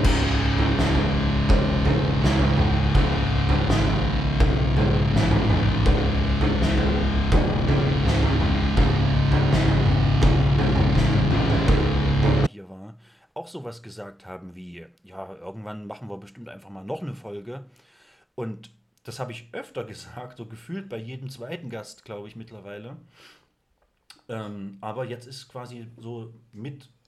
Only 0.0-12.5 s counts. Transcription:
0.04 C#1 C#2 G#2 C#3, kick, floor tom, crash
0.58 floor tom
0.79 C#1, snare
0.95 floor tom
1.49 E1, kick, floor tom
1.85 C#2 G#2 C#3, floor tom
2.21 C#1 C#2 G#2 C#3, snare
2.39 floor tom
2.57 C#2 G#2 C#3, mid tom
2.94 C#1 C#2 G#2 C#3, kick, floor tom
3.33 C#1
3.49 floor tom
3.68 G#1, snare
3.85 floor tom
4.40 B1, kick, floor tom
4.76 C#2 G#2 C#3, floor tom
5.12 A1 C#2 G#2 C#3, snare
5.31 floor tom
5.48 C#2 G#2 C#3, mid tom
5.85 C#1 C#2 G#2 C#3, kick, floor tom
6.41 floor tom
6.59 C#1, snare
6.78 floor tom
7.32 E1, kick, floor tom
7.67 C#2 G#2 C#3, floor tom
8.04 C#1 C#2 G#2 C#3, snare
8.23 floor tom
8.39 C#2 G#2 C#3, mid tom
8.76 C#1 C#2 G#2 C#3, kick, floor tom
9.14 C#1
9.32 floor tom
9.51 G#1, snare
9.68 floor tom
9.86 mid tom
10.22 B1, kick, floor tom
10.58 C#2 G#2 C#3, floor tom
10.76 mid tom
10.94 A1 C#2 G#2 C#3, kick, snare
11.13 high tom
11.31 C#2 G#2 C#3, mid tom
11.50 floor tom
11.67 C#1 C#2 G#2 C#3, kick, floor tom
12.23 floor tom
12.41 C#1, snare

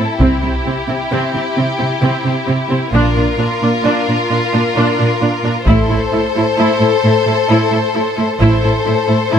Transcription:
Already playing: E4 A4
0.20 C2 C3 C4 G4, taiko
0.43 C3 C4
0.66 C3 C4
0.89 C3 C4
1.11 C3 C4
1.34 C3 C4
1.57 C3 C4
1.79 C3 C4
2.02 C3 C4
2.25 C3 C4
2.47 C3 C4
2.70 C3 C4
2.93 A#1 A#2 D4 F4 A#4
3.16 A#2 D4
3.38 A#2 D4
3.62 A#2 D4
3.84 A#2 D4
4.08 A#2 D4
4.31 A#2 D4
4.54 A#2 D4
4.76 A#2 D4
4.99 A#2 D4
5.21 A#2 D4
5.44 A#2 D4
5.67 A1 A2 E4 A4 C5, taiko
5.90 A2 E4
6.13 A2 E4
6.36 A2 E4
6.58 A2 E4
6.81 A2 E4
7.04 A2 E4
7.26 A2 E4
7.49 A2 E4
7.71 A2 E4
7.94 A2 E4
8.17 A2 E4
8.40 A1 A2 E4 A4 C5
8.63 A2 E4
8.85 A2 E4
9.07 A2 E4
9.31 A2 E4

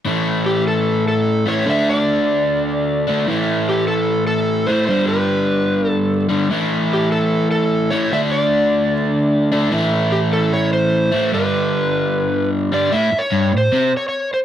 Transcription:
0.05 A2 E3 A3
0.46 G4
0.68 A4
1.08 A4
1.46 A2 E3 A3 C#5
1.66 D3 A3 D4 E5
1.89 D5
3.07 D3 A3 D4
3.27 A2 E3 A3
3.69 G4
3.88 A4
4.27 A4
4.67 E3 A3 C5
4.71 A2
4.87 G2 D3 C5
4.91 G3
5.08 B4
5.89 A4
6.29 G2 D3 G3
6.50 A2 E3 A3
6.93 G4
7.12 A4
7.51 A4
7.90 A2 E3 A3 C#5
8.12 D3 A3 D4 E5
8.32 D5
9.52 D3 A3 D4
9.71 A2 E3 A3
10.12 G4
10.33 A4
10.53 C#5
10.73 C5
11.12 A2 E3 A3
11.32 G2 D3 G3 B4
12.72 G2 D3 G3 D5
12.92 A2 E5
13.12 muted overdriven electric guitar stroke
13.19 C#5
13.32 G2
13.53 A2
13.58 C5
13.73 C3
13.97 C#5
14.09 C#5
14.34 C5

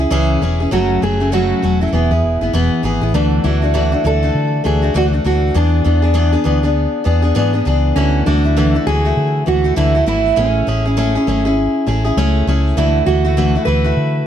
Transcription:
Already playing: E4
0.00 C#4 E4 G#4
0.10 C#2 C#3 E3 C#4 E4 G#4
0.41 E1 E3 C#4 E4 G#4
0.60 C#4 E4 G#4
0.71 F#1 F#2 C#3 F#3 A3 C#4 F#4
1.02 F#1 F#3 A3 C#4 F#4 G#4
1.20 F#3 A3 C#4 F#4
1.32 F#2 C#3 F#3 A3 C#4 F#4
1.62 E1 F#3 A3 C#4 F#4
1.81 F#3 A3 C#4 E4 F#4
1.92 E1 E3 B3 E4 G#4
2.11 E2 B3 E4 G#4
2.23 E1
2.41 F#1 B3 E4 G#4
2.53 E1 E3 B3 E4 G#4
2.83 G#1 E3 B3 E4 G#4
3.01 A1 B3 E4 G#4
3.14 D2 D3 E3 A3 D4 F#4
3.44 D2 E3 A3 D4 E4 F#4
3.62 A3 D4 F#4
3.74 D3 E3 A3 D4 F#4
3.92 A3 D4 F#4
4.04 D2 E3 A3 D4 F#4 A4
4.23 A3 D4 F#4
4.35 D3
4.64 D2 E3 A3 D4 F#4 G#4
4.82 A3 D4 F#4
4.94 D2 D3 E3 A3 D4 F#4
5.13 A3 D4 F#4
5.24 D2 E3 A3 D4 F#4
5.54 E2 E3 B3 D4 G#4
5.84 E2 E3 B3 D4 G#4
6.02 B3 D4 G#4
6.14 E3 B3 D4 G#4
6.32 B3 D4 G#4
6.44 D2 E3 B3 D4 G#4
6.63 B3 D4 G#4
7.04 E2 E3 B3 D4 G#4
7.22 B3 D4 G#4
7.35 G#2 E3 B3 D4 G#4
7.53 B3 D4 G#4
7.65 C#2 E3 B3 D4 G#4
7.96 D2 D3 E3 A3 C#4 E4 F#4
8.26 D2 E3 A3 D4 E4 F#4
8.44 A3 E4 F#4
8.57 D3 E3 A3 E4 F#4
8.75 A3 E4 F#4
8.87 D2 E3 A3 E4 F#4 G#4
9.05 A3 E4 F#4
9.17 D3
9.46 D2 E3 A3 E4 F#4
9.64 A3 E4 F#4
9.76 D2 D3 E3 A3 E4 F#4
9.95 A3 E4 F#4
10.06 G#1 E3 A3 E4 F#4
10.36 A1 A3 C#4 E4 G#4
10.67 A1 A3 C#4 E4 G#4
10.85 C#4 E4 G#4
10.97 A3 C#4 E4 G#4
11.15 C#4 E4 G#4
11.27 G#1 A3 C#4 E4 G#4
11.45 C#4 E4 G#4
11.86 A1 A3 C#4 E4 G#4
12.05 C#4 E4 G#4
12.17 C#2 A3 C#4 E4 G#4
12.47 C#2 A3 C#4 E4 G#4
12.77 D2 D3 E3 A3 E4 F#4
13.07 D2 E3 A3 E4 F#4
13.24 A3 E4 F#4
13.37 D3 E3 A3 E4 F#4
13.55 A3 E4 F#4
13.65 D2 E3 A3 E4 F#4 B4
13.84 A3 E4 F#4
13.97 D3

